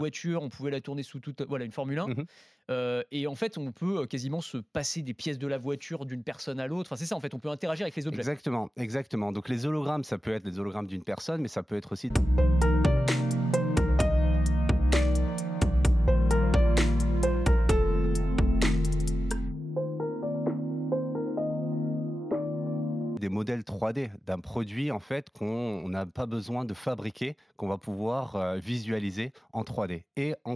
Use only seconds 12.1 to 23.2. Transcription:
12.10 15.81 F3 medium
12.15 12.38 C2 loud
12.15 17.65 D#3 medium
12.15 15.81 A#3 medium
12.15 15.81 D#4 medium
12.15 kick loud
12.15 closed hi-hat medium
12.38 12.83 C2 loud
12.38 12.60 C5 medium
12.62 12.83 A#4 medium
12.62 closed hi-hat medium
12.84 13.73 C3 loud
12.84 13.06 D5 medium
12.84 kick loud
13.08 snare loud
13.08 closed hi-hat medium
13.31 closed hi-hat medium
13.54 13.76 C5 medium
13.54 closed hi-hat medium
13.77 13.99 C2 loud
13.77 13.99 A#4 medium
13.77 kick loud
13.77 closed hi-hat medium
13.99 14.67 C2 loud
13.99 14.88 D#5 loud
13.99 kick loud
13.99 closed hi-hat medium
14.46 closed hi-hat medium
14.69 15.25 C2 loud
14.69 kick medium
14.92 15.36 D5 medium
14.92 snare loud
14.92 closed hi-hat medium
15.15 closed hi-hat medium
15.38 closed hi-hat medium
15.61 15.84 C2 loud
15.61 kick loud
15.61 closed hi-hat medium
15.85 16.07 A#1 loud
15.85 17.68 G3 medium
15.85 17.67 A#3 medium
15.85 19.50 F4 medium
15.85 kick loud
15.85 closed hi-hat medium
16.08 16.52 A#1 loud
16.08 16.30 C5 medium
16.31 16.53 A#4 medium
16.31 closed hi-hat medium
16.54 17.42 A#1 loud
16.54 16.76 D5 medium
16.54 kick medium
16.77 snare loud
16.77 closed hi-hat medium
17.00 closed hi-hat medium
17.23 17.45 C5 medium
17.23 closed hi-hat medium
17.46 17.68 A#1 loud
17.46 17.68 A#4 medium
17.46 kick loud
17.46 closed hi-hat medium
17.69 18.36 F1 loud
17.69 19.52 D#3 medium
17.69 19.52 A3 medium
17.69 19.52 C4 medium
17.69 18.57 A4 loud
17.69 kick loud
17.69 closed hi-hat medium
18.15 closed hi-hat medium
18.38 19.50 F1 loud
18.38 kick medium
18.62 snare loud
18.62 closed hi-hat medium
18.85 closed hi-hat medium
18.92 closed hi-hat medium
19.00 closed hi-hat soft
19.07 closed hi-hat medium
19.31 cross-stick medium
19.31 closed hi-hat medium
19.54 23.17 D#3 medium
19.54 23.17 A#3 medium
19.54 23.17 C4 medium
19.54 23.17 D#4 medium
19.54 23.17 F4 medium
19.76 19.99 C5 medium
20.00 20.22 A#4 medium
20.23 20.45 D5 medium
20.47 snare loud
20.92 21.14 C5 medium
21.15 21.37 A#4 medium
21.37 22.26 D#5 medium
22.31 22.74 D5 medium
22.31 snare loud

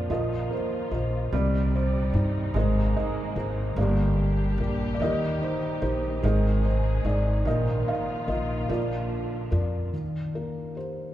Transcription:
0.00 1.29 A#2 medium
0.00 1.28 F3 medium
0.00 0.18 A#3 medium
0.00 0.11 F4 soft
0.00 0.12 A#4 soft
0.00 0.11 C5 medium
0.00 0.12 D5 medium
0.00 0.11 F5 medium
0.10 0.48 A#1 medium
0.10 1.32 D#3 medium
0.10 1.33 F3 medium
0.10 1.29 A#3 medium
0.10 1.32 D#4 medium
0.10 1.31 F4 medium
0.10 0.90 A#4 medium
0.10 0.52 D#5 medium
0.51 1.41 A#3 medium
0.51 0.93 C5 medium
0.90 1.30 A#1 medium
0.90 1.31 F4 soft
0.90 1.31 A#4 soft
0.90 1.35 C5 medium
0.90 1.31 D#5 soft
1.32 2.10 C2 medium
1.32 3.76 C3 medium
1.32 3.75 D#3 medium
1.32 2.55 G3 medium
1.32 2.54 G3 medium
1.32 2.52 C4 medium
1.32 3.76 D#4 medium
1.32 2.53 G4 soft
1.32 2.55 D5 medium
1.32 1.76 D5 medium
1.76 2.13 C5 medium
2.13 2.52 G2 medium
2.13 2.54 D#4 medium
2.13 2.54 C5 soft
2.13 2.54 D5 soft
2.54 2.93 G#1 medium
2.54 3.85 G#3 medium
2.54 3.74 G#3 medium
2.54 3.77 G#3 medium
2.54 3.77 A#3 medium
2.54 3.35 A#4 medium
2.54 2.95 D#5 medium
2.58 3.36 C5 medium
2.95 3.85 D#4 medium
2.95 3.34 D#5 medium
3.36 3.74 G#1 medium
3.36 3.76 G#4 soft
3.36 3.76 A#4 soft
3.36 3.77 C5 soft
3.76 4.55 G1 medium
3.76 6.21 A#2 medium
3.76 5.00 D3 medium
3.76 4.97 G3 medium
3.76 6.21 G3 medium
3.76 5.08 A#3 medium
3.76 5.00 D4 medium
3.76 6.21 G4 medium
3.76 4.58 G4 medium
3.76 4.59 A#4 medium
3.76 4.59 D5 medium
4.58 4.97 A#1 medium
4.58 4.99 G4 soft
4.58 5.00 A#4 soft
4.58 4.93 D5 soft
4.95 5.01 D5 medium
5.00 5.38 D#2 medium
5.00 6.22 D#3 medium
5.00 8.65 D#3 medium
5.00 6.19 D#3 medium
5.00 8.66 D#4 medium
5.00 5.39 D#5 medium
5.04 5.80 G4 medium
5.04 5.81 A#4 medium
5.41 6.31 D#4 medium
5.41 5.80 C5 medium
5.81 6.20 A#1 medium
5.81 6.21 D#4 soft
5.81 6.22 G4 soft
5.81 6.22 A#4 soft
5.81 6.24 C5 medium
6.22 7.01 G#1 medium
6.22 7.45 C3 medium
6.22 7.44 D#3 medium
6.22 7.42 G#3 medium
6.22 7.45 G#3 medium
6.22 7.44 G#4 medium
6.22 6.66 D#5 medium
6.26 7.03 G#4 medium
6.26 6.63 C5 medium
6.64 7.04 C5 medium
7.04 7.43 G#1 medium
7.04 7.44 D#4 soft
7.04 7.45 G#4 soft
7.04 7.45 C5 medium
7.04 7.47 D5 medium
7.44 7.84 A#1 medium
7.44 9.89 A#2 medium
7.44 8.69 D#3 medium
7.44 9.89 F3 medium
7.44 8.65 A#3 medium
7.44 9.89 F4 medium
7.44 7.89 D#5 medium
7.50 8.26 A#4 medium
7.88 8.78 D#4 medium
7.88 8.30 F5 medium
8.27 8.66 A#1 medium
8.27 8.68 D#4 soft
8.27 8.68 F4 soft
8.27 8.68 A#4 soft
8.27 8.71 D#5 medium
8.67 9.47 A#1 medium
8.67 9.90 D3 medium
8.67 10.00 F3 medium
8.67 9.89 A#3 medium
8.67 9.90 D4 medium
8.67 9.50 A#4 soft
8.67 9.51 D5 medium
8.72 9.49 F4 soft
9.51 9.90 F2 medium
9.51 9.91 F4 soft
9.51 9.91 A#4 soft
9.51 9.92 D5 soft
9.93 11.12 D#3 soft
10.34 11.13 A#3 soft
10.34 10.77 A#4 medium
10.75 11.13 G4 soft
10.75 11.13 C5 medium

